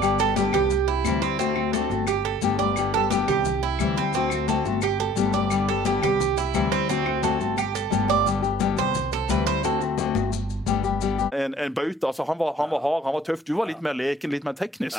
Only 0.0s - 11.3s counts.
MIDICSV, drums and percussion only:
0, 0, Header, 1, 2, 480
1, 0, Start_track
1, 0, Key_signature, 1, "major"
1, 0, Tempo, 343446
1, 22, Time_signature, 4, 2, 24, 8
1, 15817, End_track
2, 0, Start_track
2, 0, Title_t, "Drums"
2, 29, Note_on_c, 9, 75, 68
2, 35, Note_on_c, 9, 70, 65
2, 169, Note_off_c, 9, 75, 0
2, 174, Note_off_c, 9, 70, 0
2, 265, Note_on_c, 9, 70, 62
2, 280, Note_on_c, 9, 63, 37
2, 405, Note_off_c, 9, 70, 0
2, 420, Note_off_c, 9, 63, 0
2, 506, Note_on_c, 9, 63, 97
2, 513, Note_on_c, 9, 70, 71
2, 646, Note_off_c, 9, 63, 0
2, 652, Note_off_c, 9, 70, 0
2, 740, Note_on_c, 9, 75, 68
2, 746, Note_on_c, 9, 70, 31
2, 759, Note_on_c, 9, 63, 32
2, 759, Note_on_c, 9, 64, 77
2, 880, Note_off_c, 9, 75, 0
2, 886, Note_off_c, 9, 70, 0
2, 899, Note_off_c, 9, 63, 0
2, 899, Note_off_c, 9, 64, 0
2, 981, Note_on_c, 9, 70, 69
2, 985, Note_on_c, 9, 63, 34
2, 1121, Note_off_c, 9, 70, 0
2, 1125, Note_off_c, 9, 63, 0
2, 1222, Note_on_c, 9, 63, 36
2, 1361, Note_off_c, 9, 63, 0
2, 1461, Note_on_c, 9, 63, 71
2, 1463, Note_on_c, 9, 75, 62
2, 1469, Note_on_c, 9, 70, 71
2, 1600, Note_off_c, 9, 63, 0
2, 1603, Note_off_c, 9, 75, 0
2, 1609, Note_off_c, 9, 70, 0
2, 1703, Note_on_c, 9, 63, 29
2, 1714, Note_on_c, 9, 70, 27
2, 1843, Note_off_c, 9, 63, 0
2, 1854, Note_off_c, 9, 70, 0
2, 1950, Note_on_c, 9, 63, 37
2, 1958, Note_on_c, 9, 70, 66
2, 2090, Note_off_c, 9, 63, 0
2, 2098, Note_off_c, 9, 70, 0
2, 2176, Note_on_c, 9, 75, 65
2, 2183, Note_on_c, 9, 63, 35
2, 2316, Note_off_c, 9, 75, 0
2, 2323, Note_off_c, 9, 63, 0
2, 2423, Note_on_c, 9, 63, 83
2, 2434, Note_on_c, 9, 70, 72
2, 2563, Note_off_c, 9, 63, 0
2, 2573, Note_off_c, 9, 70, 0
2, 2664, Note_on_c, 9, 63, 34
2, 2669, Note_on_c, 9, 70, 29
2, 2803, Note_off_c, 9, 63, 0
2, 2808, Note_off_c, 9, 70, 0
2, 2888, Note_on_c, 9, 75, 60
2, 2897, Note_on_c, 9, 70, 72
2, 2901, Note_on_c, 9, 63, 34
2, 3028, Note_off_c, 9, 75, 0
2, 3036, Note_off_c, 9, 70, 0
2, 3041, Note_off_c, 9, 63, 0
2, 3142, Note_on_c, 9, 63, 37
2, 3282, Note_off_c, 9, 63, 0
2, 3378, Note_on_c, 9, 70, 71
2, 3380, Note_on_c, 9, 63, 78
2, 3518, Note_off_c, 9, 70, 0
2, 3520, Note_off_c, 9, 63, 0
2, 3617, Note_on_c, 9, 70, 30
2, 3626, Note_on_c, 9, 63, 74
2, 3757, Note_off_c, 9, 70, 0
2, 3765, Note_off_c, 9, 63, 0
2, 3856, Note_on_c, 9, 63, 35
2, 3856, Note_on_c, 9, 75, 66
2, 3864, Note_on_c, 9, 70, 70
2, 3996, Note_off_c, 9, 63, 0
2, 3996, Note_off_c, 9, 75, 0
2, 4003, Note_off_c, 9, 70, 0
2, 4095, Note_on_c, 9, 63, 37
2, 4235, Note_off_c, 9, 63, 0
2, 4341, Note_on_c, 9, 63, 86
2, 4353, Note_on_c, 9, 70, 76
2, 4480, Note_off_c, 9, 63, 0
2, 4493, Note_off_c, 9, 70, 0
2, 4583, Note_on_c, 9, 75, 62
2, 4588, Note_on_c, 9, 63, 33
2, 4588, Note_on_c, 9, 64, 76
2, 4592, Note_on_c, 9, 70, 31
2, 4722, Note_off_c, 9, 75, 0
2, 4728, Note_off_c, 9, 63, 0
2, 4728, Note_off_c, 9, 64, 0
2, 4731, Note_off_c, 9, 70, 0
2, 4819, Note_on_c, 9, 70, 73
2, 4830, Note_on_c, 9, 63, 35
2, 4830, Note_on_c, 9, 64, 70
2, 4958, Note_off_c, 9, 70, 0
2, 4970, Note_off_c, 9, 63, 0
2, 4970, Note_off_c, 9, 64, 0
2, 5071, Note_on_c, 9, 63, 35
2, 5210, Note_off_c, 9, 63, 0
2, 5296, Note_on_c, 9, 75, 61
2, 5308, Note_on_c, 9, 63, 68
2, 5311, Note_on_c, 9, 70, 71
2, 5435, Note_off_c, 9, 75, 0
2, 5448, Note_off_c, 9, 63, 0
2, 5450, Note_off_c, 9, 70, 0
2, 5549, Note_on_c, 9, 63, 30
2, 5550, Note_on_c, 9, 70, 30
2, 5689, Note_off_c, 9, 63, 0
2, 5690, Note_off_c, 9, 70, 0
2, 5776, Note_on_c, 9, 70, 67
2, 5792, Note_on_c, 9, 63, 32
2, 5916, Note_off_c, 9, 70, 0
2, 5932, Note_off_c, 9, 63, 0
2, 6011, Note_on_c, 9, 75, 69
2, 6029, Note_on_c, 9, 70, 63
2, 6031, Note_on_c, 9, 63, 35
2, 6151, Note_off_c, 9, 75, 0
2, 6169, Note_off_c, 9, 70, 0
2, 6171, Note_off_c, 9, 63, 0
2, 6262, Note_on_c, 9, 63, 85
2, 6268, Note_on_c, 9, 70, 67
2, 6402, Note_off_c, 9, 63, 0
2, 6408, Note_off_c, 9, 70, 0
2, 6506, Note_on_c, 9, 70, 32
2, 6645, Note_off_c, 9, 70, 0
2, 6730, Note_on_c, 9, 70, 72
2, 6736, Note_on_c, 9, 75, 65
2, 6742, Note_on_c, 9, 63, 34
2, 6870, Note_off_c, 9, 70, 0
2, 6876, Note_off_c, 9, 75, 0
2, 6882, Note_off_c, 9, 63, 0
2, 6984, Note_on_c, 9, 63, 37
2, 7124, Note_off_c, 9, 63, 0
2, 7219, Note_on_c, 9, 70, 78
2, 7223, Note_on_c, 9, 63, 74
2, 7359, Note_off_c, 9, 70, 0
2, 7363, Note_off_c, 9, 63, 0
2, 7447, Note_on_c, 9, 70, 29
2, 7461, Note_on_c, 9, 63, 79
2, 7586, Note_off_c, 9, 70, 0
2, 7600, Note_off_c, 9, 63, 0
2, 7692, Note_on_c, 9, 75, 67
2, 7696, Note_on_c, 9, 70, 70
2, 7704, Note_on_c, 9, 63, 37
2, 7831, Note_off_c, 9, 75, 0
2, 7836, Note_off_c, 9, 70, 0
2, 7844, Note_off_c, 9, 63, 0
2, 7940, Note_on_c, 9, 63, 35
2, 8080, Note_off_c, 9, 63, 0
2, 8178, Note_on_c, 9, 63, 90
2, 8181, Note_on_c, 9, 70, 65
2, 8318, Note_off_c, 9, 63, 0
2, 8321, Note_off_c, 9, 70, 0
2, 8421, Note_on_c, 9, 75, 68
2, 8425, Note_on_c, 9, 63, 34
2, 8425, Note_on_c, 9, 64, 78
2, 8430, Note_on_c, 9, 70, 32
2, 8561, Note_off_c, 9, 75, 0
2, 8565, Note_off_c, 9, 63, 0
2, 8565, Note_off_c, 9, 64, 0
2, 8570, Note_off_c, 9, 70, 0
2, 8667, Note_on_c, 9, 63, 36
2, 8667, Note_on_c, 9, 64, 75
2, 8675, Note_on_c, 9, 70, 69
2, 8806, Note_off_c, 9, 63, 0
2, 8806, Note_off_c, 9, 64, 0
2, 8815, Note_off_c, 9, 70, 0
2, 8905, Note_on_c, 9, 63, 38
2, 8906, Note_on_c, 9, 70, 60
2, 9045, Note_off_c, 9, 63, 0
2, 9046, Note_off_c, 9, 70, 0
2, 9143, Note_on_c, 9, 70, 67
2, 9144, Note_on_c, 9, 63, 78
2, 9150, Note_on_c, 9, 75, 63
2, 9283, Note_off_c, 9, 70, 0
2, 9284, Note_off_c, 9, 63, 0
2, 9289, Note_off_c, 9, 75, 0
2, 9386, Note_on_c, 9, 63, 30
2, 9392, Note_on_c, 9, 70, 30
2, 9526, Note_off_c, 9, 63, 0
2, 9531, Note_off_c, 9, 70, 0
2, 9626, Note_on_c, 9, 63, 36
2, 9636, Note_on_c, 9, 70, 68
2, 9765, Note_off_c, 9, 63, 0
2, 9776, Note_off_c, 9, 70, 0
2, 9867, Note_on_c, 9, 75, 69
2, 9876, Note_on_c, 9, 63, 34
2, 10007, Note_off_c, 9, 75, 0
2, 10016, Note_off_c, 9, 63, 0
2, 10107, Note_on_c, 9, 63, 85
2, 10109, Note_on_c, 9, 70, 67
2, 10247, Note_off_c, 9, 63, 0
2, 10249, Note_off_c, 9, 70, 0
2, 10344, Note_on_c, 9, 63, 35
2, 10348, Note_on_c, 9, 70, 31
2, 10484, Note_off_c, 9, 63, 0
2, 10488, Note_off_c, 9, 70, 0
2, 10588, Note_on_c, 9, 63, 33
2, 10590, Note_on_c, 9, 75, 67
2, 10591, Note_on_c, 9, 70, 66
2, 10727, Note_off_c, 9, 63, 0
2, 10730, Note_off_c, 9, 75, 0
2, 10731, Note_off_c, 9, 70, 0
2, 10830, Note_on_c, 9, 63, 38
2, 10836, Note_on_c, 9, 70, 63
2, 10969, Note_off_c, 9, 63, 0
2, 10976, Note_off_c, 9, 70, 0
2, 11071, Note_on_c, 9, 63, 77
2, 11077, Note_on_c, 9, 70, 74
2, 11211, Note_off_c, 9, 63, 0
2, 11217, Note_off_c, 9, 70, 0
2, 11297, Note_on_c, 9, 63, 78
2, 11313, Note_on_c, 9, 70, 28
2, 11437, Note_off_c, 9, 63, 0
2, 11453, Note_off_c, 9, 70, 0
2, 11542, Note_on_c, 9, 63, 37
2, 11553, Note_on_c, 9, 70, 69
2, 11682, Note_off_c, 9, 63, 0
2, 11692, Note_off_c, 9, 70, 0
2, 11787, Note_on_c, 9, 63, 33
2, 11790, Note_on_c, 9, 70, 31
2, 11927, Note_off_c, 9, 63, 0
2, 11930, Note_off_c, 9, 70, 0
2, 12017, Note_on_c, 9, 70, 67
2, 12026, Note_on_c, 9, 63, 90
2, 12157, Note_off_c, 9, 70, 0
2, 12166, Note_off_c, 9, 63, 0
2, 12256, Note_on_c, 9, 70, 30
2, 12278, Note_on_c, 9, 63, 36
2, 12278, Note_on_c, 9, 64, 74
2, 12396, Note_off_c, 9, 70, 0
2, 12418, Note_off_c, 9, 63, 0
2, 12418, Note_off_c, 9, 64, 0
2, 12501, Note_on_c, 9, 70, 69
2, 12512, Note_on_c, 9, 63, 33
2, 12512, Note_on_c, 9, 64, 72
2, 12641, Note_off_c, 9, 70, 0
2, 12652, Note_off_c, 9, 63, 0
2, 12652, Note_off_c, 9, 64, 0
2, 12746, Note_on_c, 9, 70, 27
2, 12757, Note_on_c, 9, 63, 38
2, 12886, Note_off_c, 9, 70, 0
2, 12897, Note_off_c, 9, 63, 0
2, 12985, Note_on_c, 9, 70, 75
2, 12986, Note_on_c, 9, 63, 82
2, 13124, Note_off_c, 9, 70, 0
2, 13125, Note_off_c, 9, 63, 0
2, 13233, Note_on_c, 9, 70, 28
2, 13373, Note_off_c, 9, 70, 0
2, 13468, Note_on_c, 9, 63, 34
2, 13471, Note_on_c, 9, 70, 68
2, 13608, Note_off_c, 9, 63, 0
2, 13610, Note_off_c, 9, 70, 0
2, 13708, Note_on_c, 9, 63, 35
2, 13710, Note_on_c, 9, 70, 31
2, 13848, Note_off_c, 9, 63, 0
2, 13850, Note_off_c, 9, 70, 0
2, 13943, Note_on_c, 9, 63, 86
2, 13949, Note_on_c, 9, 70, 70
2, 14082, Note_off_c, 9, 63, 0
2, 14089, Note_off_c, 9, 70, 0
2, 14185, Note_on_c, 9, 63, 96
2, 14195, Note_on_c, 9, 70, 30
2, 14325, Note_off_c, 9, 63, 0
2, 14334, Note_off_c, 9, 70, 0
2, 14432, Note_on_c, 9, 70, 71
2, 14434, Note_on_c, 9, 63, 35
2, 14572, Note_off_c, 9, 70, 0
2, 14574, Note_off_c, 9, 63, 0
2, 14671, Note_on_c, 9, 70, 30
2, 14675, Note_on_c, 9, 63, 36
2, 14810, Note_off_c, 9, 70, 0
2, 14815, Note_off_c, 9, 63, 0
2, 14905, Note_on_c, 9, 63, 76
2, 14913, Note_on_c, 9, 70, 75
2, 15045, Note_off_c, 9, 63, 0
2, 15053, Note_off_c, 9, 70, 0
2, 15142, Note_on_c, 9, 63, 64
2, 15148, Note_on_c, 9, 70, 30
2, 15282, Note_off_c, 9, 63, 0
2, 15288, Note_off_c, 9, 70, 0
2, 15388, Note_on_c, 9, 70, 66
2, 15391, Note_on_c, 9, 63, 36
2, 15528, Note_off_c, 9, 70, 0
2, 15531, Note_off_c, 9, 63, 0
2, 15621, Note_on_c, 9, 63, 35
2, 15638, Note_on_c, 9, 70, 31
2, 15761, Note_off_c, 9, 63, 0
2, 15778, Note_off_c, 9, 70, 0
2, 15817, End_track
0, 0, End_of_file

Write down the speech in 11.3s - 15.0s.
en, en bauta. Altså, han, var, han var hard, han var tøff. Du var litt mer leken, litt mer teknisk.